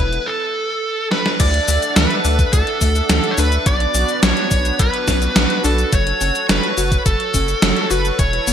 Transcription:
Already playing: B3 E4 A4 B4
0.00 E1 E4
0.13 closed hi-hat
0.26 A4
1.11 B4, snare
1.26 snare
1.40 D2 E3 D4 A4 D5 E5 F#5, kick, closed hi-hat, crash, cabasa
1.54 closed hi-hat
1.68 D2 A3, open hi-hat, cabasa
1.82 closed hi-hat, cabasa
1.96 D2 E3 B4, snare, closed hi-hat, cabasa
2.11 closed hi-hat
2.25 D2 D4, open hi-hat, cabasa
2.39 kick, closed hi-hat, cabasa
2.53 D2 E3 A4, kick, closed hi-hat, cabasa
2.67 closed hi-hat
2.81 D2 A3, kick, open hi-hat, cabasa
2.95 closed hi-hat, cabasa
3.10 D2 E3, snare, closed hi-hat, cabasa
3.24 closed hi-hat
3.31 C#5
3.38 D2 D4 B4, open hi-hat, cabasa
3.52 closed hi-hat, cabasa
3.66 B1 F#3 B3 D4 F#4 B4 D5, kick, closed hi-hat, cabasa
3.80 closed hi-hat
3.94 B1 C#4, open hi-hat, cabasa
4.09 closed hi-hat, cabasa
4.23 B1 F#3 C#5, snare, closed hi-hat, cabasa
4.37 closed hi-hat
4.51 B1 D4, kick, open hi-hat, cabasa
4.65 closed hi-hat, cabasa
4.79 B1 F#3 B4, kick, closed hi-hat, cabasa
4.94 closed hi-hat
5.08 B1 C#4, kick, snare, open hi-hat, cabasa
5.22 closed hi-hat, cabasa
5.36 B1 F#3, snare, closed hi-hat, cabasa
5.50 closed hi-hat
5.64 B1 D4 A4, open hi-hat, cabasa
5.78 closed hi-hat, cabasa
5.92 F#1 F#3 A4 C#5, kick, closed hi-hat, cabasa
6.07 closed hi-hat
6.21 F#1 C#4, open hi-hat, cabasa
6.35 closed hi-hat, cabasa
6.49 F#1 F#3 B4, snare, closed hi-hat, cabasa
6.63 closed hi-hat
6.78 F#1 F#4, open hi-hat, cabasa
6.92 kick, closed hi-hat, cabasa
7.06 F#1 F#3 A4, kick, closed hi-hat, cabasa
7.20 closed hi-hat
7.34 F#1 C#4, kick, open hi-hat, cabasa
7.48 closed hi-hat, cabasa
7.62 F#1 F#3, snare, closed hi-hat, cabasa
7.77 closed hi-hat
7.91 F#1 F#4 B4, open hi-hat, cabasa
8.05 closed hi-hat, cabasa
8.19 E1 E3 E4 B4 C#5, kick, closed hi-hat, cabasa
8.33 closed hi-hat
8.47 E1 B3, open hi-hat, cabasa

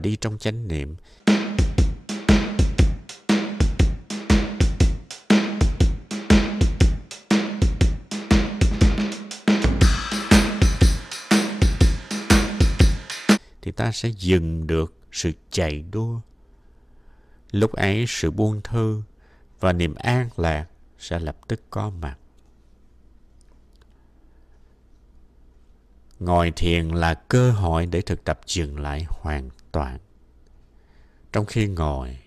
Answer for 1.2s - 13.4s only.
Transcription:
1.27 snare, closed hi-hat
1.58 kick, closed hi-hat
1.78 kick, closed hi-hat
2.09 snare, closed hi-hat
2.29 kick, snare, closed hi-hat
2.59 kick, closed hi-hat
2.78 kick, closed hi-hat
3.09 closed hi-hat
3.29 snare, closed hi-hat
3.60 kick, closed hi-hat
3.79 kick, closed hi-hat
4.10 snare, closed hi-hat
4.30 kick, snare, closed hi-hat
4.60 kick, closed hi-hat
4.80 kick, closed hi-hat
5.11 closed hi-hat
5.30 snare, closed hi-hat
5.61 kick, closed hi-hat
5.80 kick, closed hi-hat
6.11 snare, closed hi-hat
6.30 kick, snare, closed hi-hat
6.61 kick, closed hi-hat
6.80 kick, closed hi-hat
7.11 closed hi-hat
7.30 snare, closed hi-hat
7.62 kick, closed hi-hat
7.81 kick, closed hi-hat
8.11 snare, closed hi-hat
8.31 kick, snare, closed hi-hat
8.61 kick, closed hi-hat
8.71 snare
8.81 kick, snare, closed hi-hat
8.98 snare
9.12 closed hi-hat
9.31 closed hi-hat
9.48 snare
9.62 closed hi-hat, floor tom
9.81 kick, crash, ride, tambourine
10.11 snare, ride, tambourine
10.31 kick, snare, clap, ride, tambourine
10.62 kick, ride, tambourine
10.81 kick, ride, tambourine
11.12 ride, tambourine
11.31 snare, clap, ride, tambourine
11.62 kick, ride, tambourine
11.81 kick, ride, tambourine
12.11 snare, ride, tambourine
12.30 kick, snare, clap, ride, tambourine
12.60 kick, ride, tambourine
12.79 kick, ride, tambourine
13.10 ride, tambourine
13.29 snare, clap, ride, tambourine

